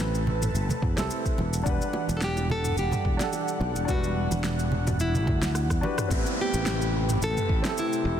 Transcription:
0.00 0.52 A1 loud
0.00 1.35 C3 medium
0.00 1.34 A3 medium
0.00 0.96 C4 medium
0.00 0.98 E4 medium
0.00 0.98 G4 medium
0.00 0.99 A4 medium
0.00 1.36 A4 loud
0.00 0.96 B4 medium
0.00 1.35 B4 medium
0.15 shaker soft
0.27 low conga medium
0.42 mid tom medium
0.42 high bongo medium
0.42 shaker medium
0.54 0.68 G1 medium
0.54 shaker soft
0.69 high conga medium
0.69 low conga medium
0.69 shaker soft
0.82 0.95 E2 medium
0.82 kick loud
0.82 mid tom medium
0.96 1.08 C2 medium
0.96 1.36 C4 medium
0.96 1.37 E4 medium
0.96 1.37 G4 medium
0.96 1.38 A4 medium
0.96 snare medium
0.96 high bongo medium
0.96 shaker medium
1.10 shaker medium
1.26 kick medium
1.26 shaker soft
1.38 1.62 E1 medium
1.38 6.07 E3 medium
1.38 6.07 G3 medium
1.38 6.07 D4 medium
1.38 6.06 F#5 medium
1.38 high bongo soft
1.38 high conga medium
1.53 shaker medium
1.63 1.79 E1 loud
1.63 3.15 D4 medium
1.63 3.17 G4 medium
1.63 3.16 F#5 medium
1.63 kick loud
1.63 shaker medium
1.69 3.18 B4 medium
1.82 shaker soft
1.93 high bongo medium
2.09 2.74 E1 loud
2.09 high conga medium
2.09 shaker medium
2.17 2.22 A4 medium
2.21 2.51 G4 loud
2.21 snare medium
2.21 shaker medium
2.37 high bongo medium
2.37 shaker soft
2.50 2.79 A4 loud
2.50 low conga medium
2.64 mid tom medium
2.64 shaker medium
2.77 2.90 E1 medium
2.77 3.85 G4 medium
2.77 shaker soft
2.92 mid tom medium
2.92 high bongo medium
2.92 high conga medium
2.92 low conga medium
2.92 shaker soft
3.05 3.18 E1 medium
3.05 kick loud
3.17 3.83 D4 medium
3.17 3.85 F#5 medium
3.17 snare medium
3.17 shaker medium
3.21 3.86 G4 medium
3.21 3.87 A4 medium
3.33 high bongo soft
3.33 shaker soft
3.48 shaker soft
3.61 3.73 B1 loud
3.61 high conga medium
3.76 4.28 E1 medium
3.76 shaker medium
3.85 5.37 D4 medium
3.85 5.38 F#4 medium
3.85 kick loud
3.85 high bongo medium
3.85 shaker soft
3.89 5.39 G3 medium
3.89 4.69 F#4 medium
3.89 5.40 B4 medium
4.04 shaker soft
4.31 5.27 E1 medium
4.31 high bongo soft
4.31 high conga medium
4.31 shaker medium
4.44 snare medium
4.44 shaker medium
4.59 shaker soft
4.72 low conga medium
4.87 mid tom medium
4.87 high bongo medium
4.87 shaker medium
5.00 5.79 E4 medium
5.00 shaker medium
5.15 high conga medium
5.15 low conga medium
5.15 shaker soft
5.27 5.70 D2 medium
5.27 kick loud
5.27 mid tom medium
5.27 high bongo medium
5.42 snare medium
5.42 shaker medium
5.55 cross-stick medium
5.55 shaker soft
5.70 5.81 E2 loud
5.70 kick medium
5.70 cross-stick medium
5.70 shaker soft
5.81 5.92 D4 medium
5.81 5.93 F#4 medium
5.81 5.93 G4 medium
5.81 5.94 B4 medium
5.81 high bongo medium
5.81 high conga medium
5.98 cross-stick medium
5.98 mid tom medium
5.98 shaker medium
6.08 6.23 A1 loud
6.08 8.19 C3 medium
6.08 8.19 A3 medium
6.08 7.60 C4 medium
6.08 7.61 E4 medium
6.08 8.19 G4 loud
6.08 7.62 G4 medium
6.08 8.19 B4 medium
6.08 kick loud
6.08 downlifter medium
6.08 shaker medium
6.14 7.63 B4 medium
6.26 shaker soft
6.41 7.23 G4 medium
6.54 7.19 A1 loud
6.54 shaker medium
6.66 snare medium
6.66 shaker medium
6.82 shaker soft
7.09 mid tom medium
7.09 shaker medium
7.22 7.35 A1 medium
7.22 7.80 A4 loud
7.22 shaker medium
7.37 mid tom medium
7.37 shaker soft
7.49 7.62 A1 medium
7.49 kick loud
7.62 8.19 C4 medium
7.62 8.19 E4 medium
7.62 snare medium
7.62 shaker medium
7.66 8.19 G4 medium
7.66 8.19 A4 medium
7.78 8.19 E4 medium
7.78 shaker medium
7.93 shaker soft
8.05 8.18 E1 loud

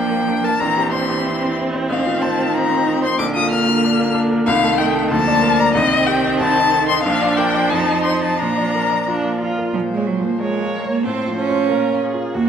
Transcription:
0.00 0.57 A#1 medium
0.00 0.56 F3 medium
0.00 0.56 A#3 medium
0.00 0.28 D4 medium
0.00 0.44 A#4 medium
0.00 0.46 G5 loud
0.11 0.38 A#3 medium
0.28 0.54 D4 medium
0.44 0.61 A#4 medium
0.44 0.61 A5 loud
0.60 1.87 A#1 medium
0.60 1.92 E3 medium
0.60 3.15 C4 medium
0.60 0.92 A#5 loud
0.77 1.03 G4 medium
0.92 1.19 C5 medium
0.92 1.56 C6 loud
1.09 1.36 G4 medium
1.26 1.52 E4 medium
1.43 1.68 C4 medium
1.58 1.84 E4 medium
1.74 1.90 C5 medium
1.89 3.15 A1 medium
1.89 3.19 D#3 medium
1.89 2.23 F5 loud
2.06 2.32 F4 medium
2.22 2.49 C5 medium
2.22 2.56 A5 loud
2.39 2.65 F4 medium
2.54 2.81 D#4 medium
2.54 3.03 A#5 loud
2.70 2.96 C4 medium
2.86 3.13 D#4 medium
3.02 3.19 C5 medium
3.02 3.18 C6 loud
3.19 4.44 A#1 medium
3.19 4.45 D3 medium
3.19 4.49 A#3 medium
3.19 3.25 D6 loud
3.35 3.61 F4 medium
3.35 3.50 D#6 loud
3.51 3.77 A#4 medium
3.51 4.14 F6 loud
3.68 3.93 F4 medium
3.84 4.09 D4 medium
3.99 4.25 A#3 medium
4.15 4.41 D4 medium
4.32 4.48 A#4 medium
4.46 5.10 C2 medium
4.46 5.13 D#3 medium
4.46 5.13 A3 medium
4.46 4.80 F5 loud
4.64 4.89 A4 medium
4.78 5.05 D#4 medium
4.78 5.10 G5 loud
4.95 5.11 A4 medium
5.10 5.74 D2 medium
5.10 5.75 F3 medium
5.10 5.77 A#3 medium
5.10 5.61 A5 loud
5.27 5.53 D5 medium
5.43 5.69 A#4 medium
5.59 5.76 D5 medium
5.59 5.74 A#5 loud
5.74 6.38 C2 medium
5.74 7.02 D#3 medium
5.74 7.05 C4 medium
5.74 6.08 D#5 loud
5.92 6.18 D#5 medium
6.07 6.34 G4 medium
6.07 6.39 G5 loud
6.25 6.41 D#5 medium
6.40 7.03 C2 medium
6.40 6.88 A5 loud
6.57 6.83 D#5 medium
6.73 6.99 A4 medium
6.89 7.05 D#5 medium
6.89 7.03 C6 loud
7.03 7.70 A#1 medium
7.03 9.49 F3 medium
7.03 7.73 D4 medium
7.03 7.38 F5 loud
7.22 7.48 D5 medium
7.37 7.65 A#4 medium
7.37 7.71 G5 loud
7.54 7.71 D5 medium
7.70 8.37 F2 medium
7.70 8.39 D#4 medium
7.70 8.03 A5 loud
7.88 8.15 D#5 medium
8.03 8.32 C5 medium
8.03 8.21 C6 loud
8.22 8.39 D#5 medium
8.22 8.40 A5 medium
8.39 9.71 A#2 medium
8.39 8.99 D4 medium
8.39 9.40 A#5 loud
8.57 8.84 D5 medium
8.75 9.01 A#4 medium
8.91 9.17 D5 medium
9.07 9.38 D4 medium
9.07 9.34 F4 medium
9.24 9.51 A#3 medium
9.40 9.73 F4 medium
9.40 9.68 F4 medium
9.58 9.74 A#4 medium
9.74 11.02 A#2 medium
9.74 9.80 F3 medium
9.74 10.41 C5 medium
9.92 10.08 G#3 medium
9.97 10.32 C#5 medium
10.07 10.26 F#3 medium
10.19 10.53 F3 soft
10.24 10.39 A#3 medium
10.39 10.87 G#3 medium
10.39 11.04 A#4 medium
10.39 11.01 C#5 medium
10.39 10.75 C#5 soft
10.62 10.97 F4 soft
10.84 11.05 C#5 soft
10.89 11.06 A#3 medium
11.04 11.68 A2 medium
11.04 11.36 C4 medium
11.04 11.71 A4 medium
11.04 11.68 C5 medium
11.27 11.61 F3 soft
11.36 12.00 C#4 medium
11.49 11.68 F4 soft
11.49 11.68 C5 medium
11.69 12.32 A#2 medium
11.69 12.34 F4 medium
11.69 12.01 A#4 medium
11.92 12.26 A#3 medium
12.03 12.36 G#4 medium
12.14 12.32 F4 soft
12.14 12.33 A#4 soft
12.34 12.49 D#2 medium
12.34 12.49 A#3 medium
12.34 12.49 F#4 medium

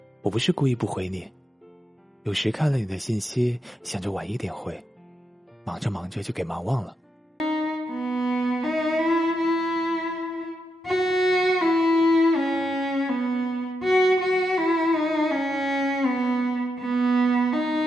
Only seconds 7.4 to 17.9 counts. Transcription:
7.40 7.72 D#4 medium
7.90 8.66 B3 medium
8.64 9.01 D#4 medium
9.00 9.37 E4 medium
9.37 10.45 E4 medium
10.86 11.63 F#4 loud
11.61 12.37 E4 medium
12.36 13.10 C#4 medium
13.09 13.65 B3 medium
13.84 14.18 F#4 medium
14.21 14.59 F#4 medium
14.58 14.96 E4 medium
14.94 15.33 D#4 medium
15.32 16.08 C#4 medium
16.06 16.61 B3 medium
16.80 17.55 B3 medium
17.53 17.87 D#4 medium

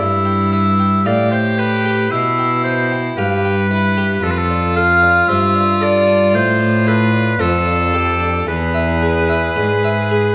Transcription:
0.00 1.02 G2 soft
0.00 1.07 G2 medium
0.00 1.04 E4 medium
0.00 0.52 E5 medium
0.25 0.54 G5 soft
0.52 0.81 B4 soft
0.52 1.08 E5 loud
0.80 1.07 G5 medium
1.06 2.12 A2 medium
1.06 2.08 A2 medium
1.06 2.10 G4 medium
1.06 1.31 D5 medium
1.06 1.33 F5 soft
1.31 1.60 C5 medium
1.31 1.60 G5 medium
1.58 2.13 B4 medium
1.58 1.87 B4 medium
1.85 2.13 G4 medium
2.11 3.14 B2 medium
2.11 3.16 B2 medium
2.11 3.19 E4 medium
2.11 2.63 E5 loud
2.38 2.66 G5 medium
2.64 2.93 B4 medium
2.64 2.98 C5 loud
2.92 3.19 G5 medium
3.17 4.21 G2 medium
3.17 4.20 G2 medium
3.17 3.70 G4 medium
3.17 4.25 B4 medium
3.17 3.44 F5 medium
3.45 3.72 G5 medium
3.70 4.21 E4 medium
3.70 3.99 B4 medium
3.97 4.24 G4 medium
4.22 5.26 F2 medium
4.22 5.25 F2 medium
4.22 7.35 F4 loud
4.22 4.32 A4 loud
4.31 4.39 B4 medium
4.37 4.75 A4 medium
4.50 4.78 D5 medium
4.76 5.04 A4 soft
4.76 5.30 F5 loud
5.03 5.30 D5 medium
5.29 6.35 G2 medium
5.29 6.30 G2 medium
5.29 5.55 C5 soft
5.29 5.83 E5 loud
5.56 5.83 D5 medium
5.81 6.09 A4 medium
5.81 6.34 D5 loud
6.08 6.35 D4 medium
6.34 7.36 A2 medium
6.34 7.39 A2 medium
6.34 6.88 C5 loud
6.61 6.88 D5 medium
6.87 7.15 A4 medium
6.87 7.42 B4 medium
7.12 7.41 D5 soft
7.39 8.43 F2 medium
7.39 8.46 F2 medium
7.39 7.95 F4 medium
7.39 8.47 A4 loud
7.39 7.66 C5 medium
7.66 7.94 D5 medium
7.93 8.48 G4 medium
7.93 8.22 A4 medium
8.20 8.47 D4 medium
8.47 9.52 E2 medium
8.47 9.54 E2 medium
8.47 10.35 G#4 medium
8.47 10.35 B4 medium
8.74 9.03 E5 soft
9.02 9.31 G#4 soft
9.29 9.58 E5 medium
9.56 10.35 G#2 medium
9.56 9.84 D5 soft
9.84 10.12 E5 medium
10.11 10.35 G#4 soft

